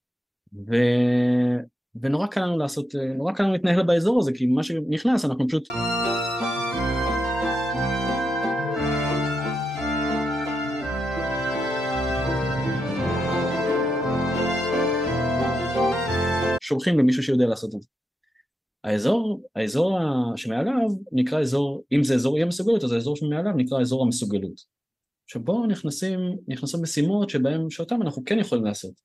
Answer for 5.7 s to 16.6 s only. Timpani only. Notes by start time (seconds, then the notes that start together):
6.73 C3
10.81 C3
10.97 C3
11.05 C3
11.13 C3
11.20 C3
11.29 C3
11.38 C3
11.46 C3
11.54 C3
11.62 C3
11.70 C3
11.78 C3
11.85 C3
11.93 C3
12.00 C3
12.09 C3
12.17 C3
12.25 C3
12.34 C3
12.41 C3
12.49 C3
12.57 C3
12.66 C3
12.73 C3
12.81 C3
12.88 C3
12.99 F2
16.09 F2